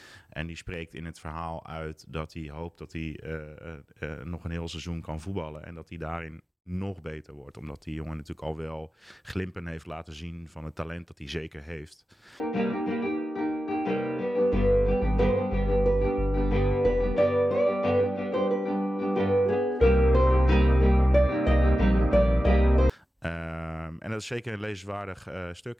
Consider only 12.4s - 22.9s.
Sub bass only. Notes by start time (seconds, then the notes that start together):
14.52 G1
15.01 G#1
15.51 G1
16.17 G1
16.84 F1
19.81 C2
21.46 C2
21.79 A#1
22.12 A#1
22.45 C2